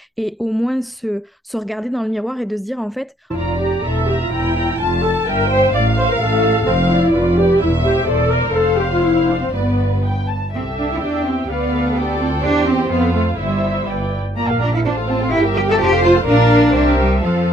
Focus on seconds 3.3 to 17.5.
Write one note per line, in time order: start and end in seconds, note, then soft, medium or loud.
3.35 3.79 F1 medium
3.35 3.78 F2 medium
3.35 3.60 F4 medium
3.35 3.83 D5 medium
3.35 3.60 A#5 soft
3.59 3.83 G4 medium
3.59 3.84 A#5 soft
3.83 4.26 E1 medium
3.83 4.26 E2 medium
3.83 4.07 A4 medium
3.83 4.32 E5 medium
4.07 4.20 G4 medium
4.07 4.54 A#5 soft
4.20 4.32 F4 medium
4.31 4.74 E1 medium
4.31 4.74 E2 medium
4.31 4.80 E4 medium
4.31 4.80 G5 medium
4.56 4.79 A#5 soft
4.80 5.22 F1 medium
4.80 5.22 F2 medium
4.80 5.03 F4 medium
4.80 5.03 A5 medium
4.80 5.28 A5 medium
5.04 5.28 A4 medium
5.04 5.27 A5 soft
5.28 5.69 G1 medium
5.28 5.69 G2 medium
5.28 5.51 A#4 medium
5.28 5.51 E5 soft
5.28 5.75 G5 medium
5.52 5.74 C5 medium
5.52 5.75 E5 soft
5.73 6.15 A1 medium
5.73 6.16 A2 medium
5.73 5.82 D5 medium
5.73 6.64 F5 medium
5.73 5.98 F5 medium
5.97 6.09 C5 medium
5.97 6.42 F5 medium
6.10 6.21 A#4 medium
6.21 6.62 A1 medium
6.21 6.62 A2 medium
6.21 6.66 A4 medium
6.44 6.67 F5 medium
6.66 7.09 F1 medium
6.66 7.08 F2 medium
6.66 6.90 C4 medium
6.66 7.13 F5 medium
6.90 7.14 E4 medium
6.90 7.14 D5 medium
7.12 7.55 F1 medium
7.12 7.55 F2 medium
7.12 7.37 F4 medium
7.12 7.36 B4 soft
7.12 7.59 D5 medium
7.37 7.61 G4 medium
7.37 7.60 B4 medium
7.59 8.01 E1 medium
7.59 8.02 E2 medium
7.59 7.69 E4 medium
7.59 8.07 E5 medium
7.83 8.07 G4 medium
7.83 8.05 C5 medium
8.06 8.49 E1 medium
8.06 8.49 E2 medium
8.06 8.30 A4 medium
8.06 8.30 C5 soft
8.06 8.54 D5 medium
8.31 8.54 A#4 medium
8.31 8.55 C5 medium
8.53 9.49 F1 medium
8.53 9.49 F2 medium
8.53 8.78 A4 medium
8.53 9.51 C5 medium
8.53 9.49 F5 medium
8.78 8.91 G4 medium
8.92 9.03 F4 medium
9.02 9.27 E4 medium
9.28 9.41 D4 medium
9.42 9.47 C4 medium
9.52 10.34 G1 medium
9.52 10.34 G2 medium
9.52 10.04 B3 medium
9.52 10.29 B4 medium
9.52 9.99 D5 medium
10.05 10.28 G5 soft
10.28 10.54 A5 medium
10.53 11.00 C2 soft
10.53 10.62 C4 medium
10.53 11.45 G4 medium
10.53 11.00 A4 soft
10.53 10.99 E5 soft
10.53 11.46 E5 soft
10.78 10.90 D4 medium
10.92 10.97 E4 medium
11.02 11.50 E2 soft
11.02 11.26 D4 medium
11.02 11.50 G4 soft
11.02 11.50 G5 soft
11.26 11.50 C4 medium
11.49 12.42 D2 medium
11.49 12.19 B3 medium
11.49 11.96 B4 medium
11.49 11.74 B4 soft
11.49 11.95 D5 soft
11.49 11.96 F5 soft
11.73 11.97 A4 medium
11.96 12.20 G4 medium
11.96 12.43 A4 medium
11.96 12.43 D5 medium
11.96 12.90 G5 soft
12.19 12.27 C4 medium
12.19 12.43 F4 medium
12.43 12.91 E2 medium
12.43 12.67 D4 medium
12.43 12.90 G4 medium
12.43 12.92 G4 medium
12.43 13.37 C5 medium
12.67 12.91 C4 medium
12.90 13.38 F2 medium
12.90 13.14 B3 medium
12.90 13.39 F4 medium
12.90 13.39 A4 medium
12.90 13.39 F5 soft
13.14 13.22 A3 medium
13.38 13.87 G1 medium
13.38 13.87 G3 medium
13.38 14.13 E4 medium
13.38 13.87 C5 soft
13.38 13.87 E5 medium
13.88 14.16 G1 soft
13.88 14.17 B4 soft
13.88 14.17 D5 soft
13.88 14.17 G5 soft
14.36 14.82 A#1 medium
14.36 14.59 A#3 medium
14.36 14.48 F4 soft
14.36 14.48 D5 soft
14.36 14.48 A#5 medium
14.49 14.61 A#4 soft
14.49 14.61 F5 soft
14.60 14.73 D4 medium
14.60 14.74 F4 soft
14.60 14.74 D5 soft
14.60 14.73 A#5 soft
14.73 14.79 E4 medium
14.73 14.85 A#4 soft
14.73 14.85 F5 soft
14.85 15.32 A1 medium
14.85 14.93 D4 medium
14.85 14.96 F4 soft
14.85 15.29 F4 medium
14.85 14.96 C5 soft
14.85 14.96 A5 soft
14.97 15.09 A4 soft
14.97 15.09 F5 soft
15.09 15.32 C4 medium
15.09 15.20 F4 medium
15.09 15.21 C5 medium
15.09 15.21 A5 soft
15.21 15.33 A4 soft
15.21 15.33 F5 soft
15.32 15.80 G1 medium
15.32 15.40 E4 medium
15.32 15.43 G4 medium
15.32 15.80 G4 medium
15.32 15.43 A#4 medium
15.32 15.44 G5 medium
15.44 15.55 G4 soft
15.44 15.54 A#4 soft
15.44 15.56 E5 medium
15.56 15.60 G4 medium
15.56 15.68 G4 medium
15.56 15.68 A#4 medium
15.56 15.68 G5 medium
15.69 15.80 G4 medium
15.69 15.73 A4 loud
15.69 15.80 A#4 medium
15.69 15.80 E5 medium
15.79 16.26 F1 medium
15.79 15.90 F4 medium
15.79 16.03 G4 loud
15.79 16.26 C5 medium
15.79 15.91 C5 medium
15.79 15.91 A5 medium
15.92 16.03 A4 medium
15.92 16.03 F5 medium
16.03 16.11 F4 loud
16.03 16.15 F4 medium
16.03 16.15 C5 medium
16.03 16.14 A5 medium
16.15 16.27 A4 medium
16.15 16.25 F5 medium
16.26 16.70 A#1 medium
16.26 16.96 D4 loud
16.26 16.70 A#4 medium
16.26 16.72 A#4 medium
16.26 16.70 D5 medium
16.26 16.70 F5 medium
16.73 17.22 C2 medium
16.73 17.22 G4 medium
16.73 17.21 A#4 medium
16.73 17.22 C5 medium
16.73 17.22 E5 medium
16.98 17.22 G3 medium
17.21 17.52 F2 medium
17.21 17.52 F3 medium
17.21 17.52 A4 soft
17.21 17.52 A4 medium
17.21 17.52 C5 soft
17.21 17.52 F5 medium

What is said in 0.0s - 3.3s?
et au moins se, se regarder dans le miroir et de se dire, en fait,